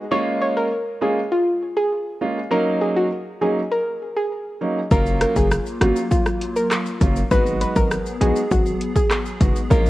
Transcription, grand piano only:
0.11 0.66 G#3 loud
0.11 0.66 A#3 medium
0.11 0.66 C#4 medium
0.11 0.67 F4 loud
1.01 1.18 G#3 medium
1.01 1.18 A#3 medium
1.01 1.18 C#4 medium
1.01 1.18 F4 medium
2.21 2.38 G#3 medium
2.21 2.38 A#3 medium
2.21 2.38 C#4 medium
2.21 2.39 F4 medium
2.51 3.06 F#3 loud
2.51 3.06 A#3 medium
2.51 3.06 C#4 medium
2.51 3.07 D#4 loud
3.41 3.58 F#3 medium
3.41 3.58 A#3 medium
3.41 3.58 C#4 medium
3.41 3.59 D#4 medium
4.61 4.78 F#3 medium
4.61 4.78 A#3 medium
4.61 4.78 C#4 medium
4.61 4.78 D#4 medium
4.91 5.46 F#3 medium
4.91 5.46 A#3 medium
4.91 5.47 C#4 medium
4.91 5.47 F4 loud
5.81 5.98 F#3 medium
5.81 5.99 A#3 medium
5.81 5.99 C#4 medium
5.81 5.99 F4 medium
7.01 7.18 F#3 medium
7.01 7.18 A#3 medium
7.01 7.18 C#4 medium
7.01 7.19 F4 medium
7.31 7.86 G#3 medium
7.31 7.86 B3 medium
7.31 7.86 D#4 medium
7.31 7.87 F#4 loud
8.21 8.38 G#3 medium
8.21 8.38 B3 medium
8.21 8.38 D#4 medium
8.21 8.38 F#4 medium
9.40 9.58 G#3 medium
9.40 9.58 B3 medium
9.40 9.58 D#4 medium
9.40 9.58 F#4 medium
9.70 9.89 G#3 medium
9.70 9.89 A#3 medium
9.70 9.89 C#4 medium
9.70 9.89 F4 loud

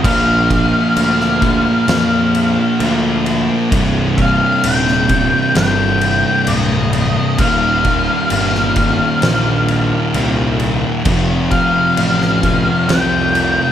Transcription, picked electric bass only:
0.05 0.73 A#1 loud
0.97 1.65 D2 medium
1.89 2.56 F2 loud
2.80 3.48 D2 medium
3.72 4.40 C1 medium
4.64 5.32 D#1 medium
5.56 6.23 G1 medium
6.48 7.15 D1 medium
7.39 8.07 D#1 loud
8.31 8.99 G1 loud
9.23 9.91 A#1 medium
10.14 10.82 C2 loud
11.06 11.74 F1 medium
11.98 12.66 A1 loud
12.89 13.57 C2 medium

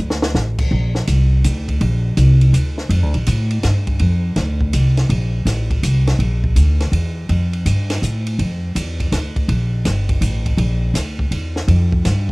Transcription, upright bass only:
0.00 0.33 D2 medium
0.34 0.70 A1 medium
0.71 1.07 A#1 medium
1.08 1.43 C2 medium
1.44 1.80 D2 medium
1.81 2.16 A#1 medium
2.17 2.52 C2 medium
2.53 2.89 D2 medium
2.89 3.02 F2 medium
3.02 3.14 D2 medium
3.15 3.26 A#1 medium
3.27 3.63 A2 medium
3.64 3.99 G2 medium
4.00 4.35 F2 medium
4.36 4.72 D2 medium
4.74 5.09 C2 medium
5.09 5.45 A#1 medium
5.45 5.81 A1 medium
5.83 6.18 C2 medium
6.19 6.55 A#1 medium
6.56 6.91 D2 medium
6.92 7.28 E2 medium
7.29 7.65 F2 medium
7.66 8.01 G2 medium
8.02 8.38 A2 medium
8.39 8.75 F2 medium
8.75 9.11 E2 medium
9.12 9.48 D2 medium
9.48 9.84 A#1 medium
9.85 10.20 G1 medium
10.21 10.57 A1 medium
10.57 10.93 A#1 medium
10.94 11.30 D2 medium
11.31 11.67 E2 medium
11.68 12.04 F2 medium
12.05 12.31 G2 medium

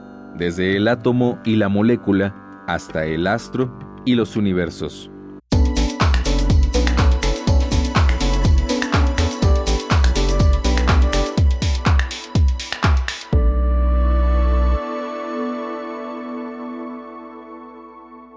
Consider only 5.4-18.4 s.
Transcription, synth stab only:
5.52 5.74 B3 loud
5.52 5.74 C#4 medium
5.52 5.74 D4 loud
5.52 5.74 A4 loud
5.77 5.92 B3 medium
5.77 5.92 C#4 medium
5.77 5.92 D4 medium
5.77 5.92 A4 medium
6.25 6.71 B3 medium
6.25 6.71 C#4 medium
6.25 6.71 D4 medium
6.25 6.71 A4 medium
6.74 6.89 B3 medium
6.74 6.89 C#4 medium
6.74 6.89 D4 medium
6.74 6.89 B4 loud
6.99 7.13 B3 loud
6.99 7.14 C#4 medium
6.99 7.14 D4 medium
6.99 7.14 A4 loud
7.23 7.38 B3 medium
7.23 7.38 C#4 medium
7.23 7.38 D4 medium
7.23 7.38 A4 loud
7.47 7.69 B3 loud
7.47 7.69 C#4 medium
7.47 7.69 D4 medium
7.47 7.69 A4 loud
7.72 7.87 B3 medium
7.72 7.87 C#4 medium
7.72 7.87 D4 medium
7.72 7.87 A4 medium
8.20 8.67 B3 medium
8.20 8.67 C#4 medium
8.20 8.67 D4 medium
8.20 8.67 A4 medium
8.69 8.84 B3 medium
8.69 8.84 C#4 medium
8.69 8.84 D4 medium
8.69 8.84 B4 loud
8.94 9.09 B3 loud
8.94 9.09 C#4 medium
8.94 9.09 D4 medium
8.94 9.09 A4 loud
9.18 9.33 B3 medium
9.18 9.33 C#4 medium
9.18 9.33 D4 medium
9.18 9.33 A4 loud
9.42 9.64 B3 loud
9.42 9.64 D4 medium
9.42 9.64 G4 medium
9.42 9.64 A4 loud
9.67 9.82 B3 medium
9.67 9.82 D4 medium
9.67 9.82 G4 medium
9.67 9.82 A4 medium
10.16 10.62 B3 medium
10.16 10.62 D4 medium
10.16 10.62 G4 medium
10.16 10.62 A4 medium
10.64 10.79 B3 medium
10.64 10.79 D4 medium
10.64 10.79 G4 medium
10.64 10.79 B4 loud
10.89 11.04 B3 loud
10.89 11.04 D4 medium
10.89 11.04 G4 medium
10.89 11.04 A4 loud
11.13 11.28 B3 medium
11.13 11.28 D4 medium
11.13 11.28 G4 medium
11.13 11.28 A4 loud
13.33 17.44 A3 medium
13.33 17.44 B3 medium
13.33 17.44 D4 medium
13.33 17.44 A4 loud

